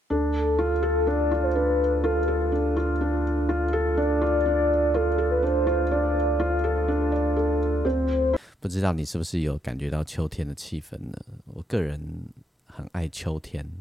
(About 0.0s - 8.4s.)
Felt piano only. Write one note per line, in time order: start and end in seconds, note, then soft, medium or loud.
0.10 0.33 D4 medium
0.59 0.72 F4 medium
0.83 1.06 A4 medium
1.07 1.30 D4 medium
1.31 1.45 F4 medium
1.55 1.78 D4 medium
2.04 2.18 F4 medium
2.28 2.51 A4 medium
2.52 2.75 D4 medium
2.76 2.90 F4 medium
3.01 3.24 D4 medium
3.49 3.63 F4 medium
3.73 3.96 A4 medium
3.97 4.20 D4 medium
4.22 4.35 F4 medium
4.46 4.69 D4 medium
4.94 5.08 F4 medium
5.18 5.41 A4 medium
5.43 5.66 D4 medium
5.67 5.81 F4 medium
5.91 6.14 D4 medium
6.40 6.53 F4 medium
6.64 6.87 A4 medium
6.88 7.11 D4 medium
7.12 7.35 D5 medium
7.36 7.59 A4 medium
7.85 8.08 C4 medium
8.33 8.37 E4 medium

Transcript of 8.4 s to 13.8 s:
不知道你是不是有感觉到秋天的气氛呢？我个人很爱秋天，